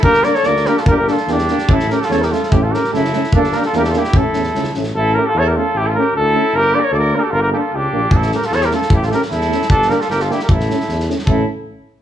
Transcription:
0.02 tuba G1, euphonium A#3 D4, trumpet G4, flugelhorn A#4, kick
0.14 snare
0.23 euphonium A#3 D4, trumpet A#4, flugelhorn D5, snare
0.35 trumpet A4, flugelhorn C#5, snare
0.43 tuba D2, euphonium A#3 D4, flugelhorn D5, snare
0.48 trumpet A#4
0.56 snare
0.65 euphonium A#3 D4, trumpet G4, flugelhorn A#4, snare
0.77 trumpet F4, flugelhorn A4, snare
0.86 tuba G1, euphonium A#3 D4, flugelhorn A#4, kick
0.90 trumpet G4
0.97 flugelhorn A#4
1.01 trumpet G4
1.07 euphonium A#3 D4, flugelhorn A4, snare
1.13 trumpet F4
1.17 snare
1.27 tuba E2, euphonium A#3 D4, flugelhorn G4, snare
1.32 trumpet D4
1.38 snare
1.48 euphonium A#3 D4, snare
1.58 snare
1.68 tuba A1, euphonium A3 C#4, flugelhorn A4, kick
1.74 trumpet E4
1.79 snare
1.89 euphonium A3 C#4, trumpet G4, flugelhorn A#4, snare
2.00 flugelhorn A4, snare
2.05 euphonium A3, trumpet F4
2.09 tuba E2, euphonium C#4, flugelhorn C#5, snare
2.13 trumpet A4
2.21 trumpet G4, flugelhorn A#4, snare
2.31 euphonium A3 C#4, trumpet F4, flugelhorn A4, snare
2.43 snare
2.49 tuba A1, euphonium A3 C#4, trumpet E4, flugelhorn G4, kick
2.62 trumpet F4, flugelhorn A4
2.70 euphonium A3 C#4, trumpet G4, snare
2.74 flugelhorn A#4
2.84 snare
2.92 tuba F#1, euphonium A3 C#4, trumpet E4, flugelhorn A4, snare
3.04 snare
3.12 euphonium A3 C#4, snare
3.24 snare
3.32 tuba G1, euphonium A#3 D4, trumpet D4, flugelhorn A4, kick
3.44 snare
3.52 euphonium A#3, flugelhorn A#4, snare
3.57 euphonium D4, trumpet G4
3.63 trumpet F4, flugelhorn A4, snare
3.73 tuba E2, euphonium A#3 D4, flugelhorn A#4, snare
3.78 trumpet G4
3.84 flugelhorn A4, snare
3.90 euphonium D4, trumpet F4, snare
3.94 euphonium A#3, trumpet E4, flugelhorn G4
4.04 snare
4.13 tuba A1, euphonium A3 C#4, trumpet E4, flugelhorn A4, kick
4.33 tuba E2, euphonium A3 C#4, snare
4.43 snare
4.55 tuba C#2, euphonium A3 C#4, snare
4.63 snare
4.74 tuba A1, euphonium A3 C#4, snare
4.83 snare
4.95 tuba A1, trumpet E4, flugelhorn A4
5.14 euphonium A3 C#4, flugelhorn A#4
5.19 trumpet G4
5.26 trumpet F4, flugelhorn A4
5.34 tuba E2, trumpet A4
5.39 flugelhorn C#5
5.46 trumpet G4, flugelhorn A#4
5.56 euphonium A3 C#4, trumpet F4, flugelhorn A4
5.74 tuba A1, flugelhorn G4
5.81 trumpet E4
5.86 trumpet F4, flugelhorn A4
5.94 euphonium A3 C#4, flugelhorn A#4
5.99 trumpet G4
6.14 tuba D2, flugelhorn A4
6.21 trumpet E4
6.33 euphonium A3 C#4
6.53 tuba G1, flugelhorn A#4
6.58 trumpet G4
6.73 euphonium A#3 D4, flugelhorn D5
6.80 trumpet A#4
6.84 flugelhorn C#5
6.91 tuba D2, trumpet A4, flugelhorn D5
6.99 trumpet A#4
7.13 euphonium A#3 D4, flugelhorn A#4
7.20 trumpet G4, flugelhorn A4
7.31 tuba G1, trumpet F4, flugelhorn A#4
7.40 trumpet G4, flugelhorn A#4
7.52 euphonium A#3 D4, trumpet G4, flugelhorn A4
7.59 trumpet F4
7.73 tuba C#2, trumpet D4, flugelhorn G4
7.91 tuba A#1, euphonium A#3 D4
8.10 tuba A1, flugelhorn A4, kick
8.17 trumpet E4
8.22 snare
8.32 euphonium A3 C#4, trumpet G4, flugelhorn A#4, snare
8.42 trumpet F4, flugelhorn A4, snare
8.50 tuba E2, trumpet A4, snare
8.55 flugelhorn C#5
8.61 trumpet G4, snare
8.65 flugelhorn A#4
8.70 euphonium A3 C#4, trumpet F4, snare
8.75 flugelhorn A4
8.82 snare
8.89 tuba A1, trumpet E4, kick
8.95 flugelhorn G4
9.02 trumpet F4, snare
9.06 euphonium A3, flugelhorn A4
9.11 euphonium C#4, trumpet G4, flugelhorn A#4, snare
9.22 snare
9.30 tuba E2, trumpet E4, flugelhorn A4, snare
9.41 snare
9.48 euphonium A3, snare
9.52 euphonium C#4
9.62 snare
9.70 tuba G1, trumpet D4, flugelhorn A4, kick
9.82 snare
9.88 euphonium A#3 D4, trumpet G4, flugelhorn A#4, snare
10.00 trumpet F4, flugelhorn A4, snare
10.09 tuba G1, trumpet G4, flugelhorn A#4, snare
10.20 trumpet F4, flugelhorn A4, snare
10.29 euphonium A#3 D4, trumpet E4, flugelhorn G4, snare
10.39 flugelhorn A#4, snare
10.43 trumpet G4
10.49 tuba A1, trumpet E4, flugelhorn A4, kick
10.60 snare
10.69 euphonium A3 C#4, snare
10.80 snare
10.88 tuba E2, snare
11.00 snare
11.08 euphonium A3 C#4, snare
11.19 snare
11.25 tuba A1, euphonium A3 C#4, trumpet E4, flugelhorn A4, kick

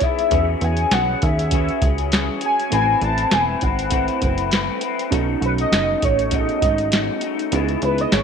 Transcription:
Already playing: synth keys D#4 E4 G#4 B4
0.00 clean electric guitar B3 E4 G#4, soft synth lead E5, kick, snare, closed hi-hat
0.19 closed hi-hat
0.30 analog synth bass E2, clean electric guitar E3 C#4 F#4 G#4, synth keys C#4 F#4 G#4 B4, kick, closed hi-hat
0.61 analog synth bass E2, clean electric guitar C#4 F#4 G#4, soft synth lead G#5, closed hi-hat
0.77 closed hi-hat
0.91 analog synth bass B1, clean electric guitar E3 C#4 F#4 G#4, soft synth lead F#5, snare, closed hi-hat
1.22 analog synth bass D#2, clean electric guitar C#4 F#4 G#4, soft synth lead E5, kick, closed hi-hat
1.39 closed hi-hat
1.51 synth keys C#4 F#4 G#4 B4, clean electric guitar C#4 F#4, kick, closed hi-hat
1.55 clean electric guitar G#4
1.69 closed hi-hat
1.81 analog synth bass C#2, clean electric guitar C#4 F#4 G#4, kick, closed hi-hat
1.98 closed hi-hat
2.12 clean electric guitar E3 C#4 F#4 G#4, snare, closed hi-hat
2.41 clean electric guitar C#4 F#4 G#4, closed hi-hat
2.45 soft synth lead G#5
2.59 closed hi-hat
2.70 analog synth bass A1, clean electric guitar A3 C4 E4 B4, synth keys C4 E4 A4 B4, soft synth lead G#5, closed hi-hat
3.01 analog synth bass A1, clean electric guitar C4 E4 B4, soft synth lead A5, closed hi-hat
3.18 closed hi-hat
3.31 analog synth bass E1, clean electric guitar A3 C4 E4 B4, soft synth lead G#5, snare, closed hi-hat
3.60 analog synth bass G#1, clean electric guitar C4 E4 B4, soft synth lead F#5, kick, closed hi-hat
3.79 closed hi-hat
3.90 clean electric guitar A3 C4 E4 B4, synth keys C4 E4 A4 C5, kick, closed hi-hat
4.08 closed hi-hat
4.21 analog synth bass F#1, clean electric guitar C4 E4 B4, kick, closed hi-hat
4.38 closed hi-hat
4.51 clean electric guitar A3 C4 E4 B4, snare, closed hi-hat
4.81 clean electric guitar C4 E4 B4, closed hi-hat
4.99 closed hi-hat
5.10 analog synth bass B1, clean electric guitar B2 A3 D#4 F#4, synth keys C#4 D#4 F#4 A4, kick, closed hi-hat
5.41 analog synth bass B1, clean electric guitar A3 D#4 F#4, closed hi-hat
5.45 soft synth lead B4
5.58 soft synth lead D#5, closed hi-hat
5.72 analog synth bass F#1, clean electric guitar B2 A3 D#4 F#4, snare, closed hi-hat
6.01 analog synth bass A1, clean electric guitar A3 D#4 F#4, soft synth lead C#5, kick, closed hi-hat
6.19 closed hi-hat
6.31 clean electric guitar B2 A3 D#4 F#4, synth keys C#4 D#4 F#4 G#4, soft synth lead D#5, kick, closed hi-hat
6.40 synth keys A4
6.49 closed hi-hat
6.62 analog synth bass G#1, clean electric guitar A3 D#4 F#4, kick, closed hi-hat
6.78 closed hi-hat
6.92 clean electric guitar B2 A3 D#4 F#4, snare, closed hi-hat
7.21 clean electric guitar D#4 F#4, closed hi-hat
7.26 clean electric guitar A3
7.39 closed hi-hat
7.51 analog synth bass C#2, clean electric guitar C#3 G#3 B3, synth keys B3 D#4 E4 F#4, closed hi-hat
7.55 clean electric guitar E4
7.60 synth keys G#4
7.68 closed hi-hat
7.82 analog synth bass C#2, clean electric guitar G#3 B3 E4, soft synth lead B4, closed hi-hat
7.98 soft synth lead D#5, closed hi-hat
8.12 analog synth bass G#1, clean electric guitar C#3 G#3 B3 E4, soft synth lead C#5, snare, closed hi-hat

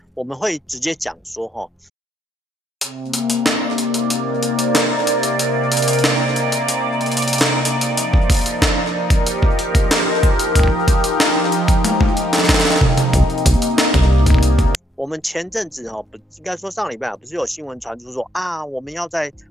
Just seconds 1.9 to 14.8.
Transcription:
2.81 analog synth pad C3, closed hi-hat
3.03 analog synth pad A#3
3.14 closed hi-hat
3.30 closed hi-hat
3.37 analog synth pad D5
3.46 snare
3.78 closed hi-hat
3.89 analog synth pad D#4
3.94 closed hi-hat
4.10 closed hi-hat
4.43 closed hi-hat
4.59 closed hi-hat
4.75 snare, closed hi-hat
5.07 closed hi-hat
5.23 closed hi-hat
5.39 closed hi-hat
5.72 closed hi-hat
5.77 closed hi-hat
5.82 closed hi-hat
5.88 closed hi-hat
5.93 closed hi-hat
5.99 closed hi-hat
6.04 snare
6.36 closed hi-hat
6.52 closed hi-hat
6.68 closed hi-hat
7.01 closed hi-hat
7.06 closed hi-hat
7.12 closed hi-hat
7.17 closed hi-hat
7.22 closed hi-hat
7.28 closed hi-hat
7.33 closed hi-hat
7.38 snare, closed hi-hat
7.65 closed hi-hat
7.81 closed hi-hat
7.97 analog synth pad F3, closed hi-hat
8.14 kick
8.30 kick, closed hi-hat
8.32 closed hi-hat
8.34 closed hi-hat
8.37 closed hi-hat
8.39 closed hi-hat
8.41 closed hi-hat
8.44 closed hi-hat
8.46 closed hi-hat
8.62 kick, snare
8.92 analog synth pad A#4
9.10 analog synth pad G4, kick, closed hi-hat
9.27 closed hi-hat
9.43 kick
9.59 closed hi-hat
9.75 kick, closed hi-hat
9.91 snare, closed hi-hat
10.23 kick, closed hi-hat
10.39 closed hi-hat
10.55 kick, closed hi-hat
10.59 kick
10.63 kick
10.68 kick
10.88 kick, closed hi-hat
11.04 closed hi-hat
11.20 snare
11.52 closed hi-hat
11.68 kick, closed hi-hat
11.85 closed hi-hat, high tom
12.01 kick, high tom
12.17 closed hi-hat
12.33 snare, closed hi-hat
12.38 snare
12.44 snare
12.49 kick, snare, closed hi-hat
12.54 snare
12.60 snare
12.65 snare
12.71 snare
12.76 snare
12.81 kick, mid tom
12.98 closed hi-hat, mid tom
13.13 acid bass C2, analog synth pad C3, kick, closed hi-hat
13.30 analog synth pad A#3, closed hi-hat
13.38 closed hi-hat
13.46 acid bass C2, kick, closed hi-hat
13.54 closed hi-hat
13.62 closed hi-hat
13.78 analog synth pad D5, snare, closed hi-hat
13.94 acid bass C2, finger snap, kick, closed hi-hat
14.26 kick, closed hi-hat
14.30 kick
14.34 kick
14.38 kick
14.43 closed hi-hat
14.59 kick, closed hi-hat

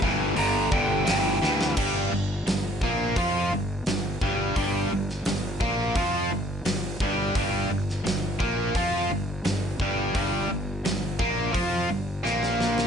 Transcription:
0.02 fingered electric bass G1, overdriven electric guitar G2 E3, kick
0.36 fingered electric bass G1, overdriven electric guitar G2 D3, electric slide guitar A#5, open hi-hat
0.71 fingered electric bass G1, overdriven electric guitar G2 D3, electric slide guitar G5, kick
1.05 fingered electric bass G1, overdriven electric guitar G2 E3, snare, open hi-hat
1.42 fingered electric bass D2, overdriven electric guitar G2 E3, snare
1.61 snare
1.77 fingered electric bass G1, overdriven electric guitar G2 G3, kick, crash
2.12 fingered electric bass G1, overdriven electric guitar G2
2.46 fingered electric bass G1, overdriven electric guitar G2, snare, open hi-hat
2.81 fingered electric bass A#1, overdriven electric guitar A#2 A#3, kick
3.16 fingered electric bass F2, overdriven electric guitar F3 F4, kick, open hi-hat
3.50 fingered electric bass G1, overdriven electric guitar G2
3.86 fingered electric bass G1, overdriven electric guitar G2, snare, open hi-hat
4.21 fingered electric bass G1, overdriven electric guitar G2 G3, kick
4.56 fingered electric bass G1, overdriven electric guitar G2 G3, kick, open hi-hat
4.91 fingered electric bass G1, overdriven electric guitar G2
5.09 snare
5.25 fingered electric bass G1, overdriven electric guitar G2, snare, open hi-hat
5.60 fingered electric bass A#1, overdriven electric guitar A#2 A#3, kick
5.95 fingered electric bass F2, overdriven electric guitar F3 F4, kick, open hi-hat
6.31 fingered electric bass G1, overdriven electric guitar G2
6.65 fingered electric bass G1, overdriven electric guitar G2, snare, open hi-hat
7.00 fingered electric bass G1, overdriven electric guitar G2 G3, kick
7.35 fingered electric bass G1, overdriven electric guitar G2 G3, kick, open hi-hat
7.70 fingered electric bass G1, overdriven electric guitar G2
7.89 snare
8.04 fingered electric bass G1, overdriven electric guitar G2, snare, open hi-hat
8.39 fingered electric bass A#1, overdriven electric guitar A#2 A#3, kick
8.75 fingered electric bass F2, overdriven electric guitar F3 F4, kick, open hi-hat
9.10 fingered electric bass G1, overdriven electric guitar G2
9.45 fingered electric bass G1, overdriven electric guitar G2, snare, open hi-hat
9.80 fingered electric bass G1, overdriven electric guitar G2 G3, kick
10.15 fingered electric bass G1, overdriven electric guitar G2 G3, kick, open hi-hat
10.49 fingered electric bass G1, overdriven electric guitar G2
10.85 fingered electric bass G1, overdriven electric guitar G2, snare, open hi-hat
11.19 fingered electric bass A#1, overdriven electric guitar A#2 A#3, kick
11.53 fingered electric bass F2, overdriven electric guitar F3 F4, kick, open hi-hat
11.89 fingered electric bass G1, overdriven electric guitar G2
12.24 fingered electric bass A#1, overdriven electric guitar A#2 A#3, snare
12.43 snare
12.61 snare
12.78 snare

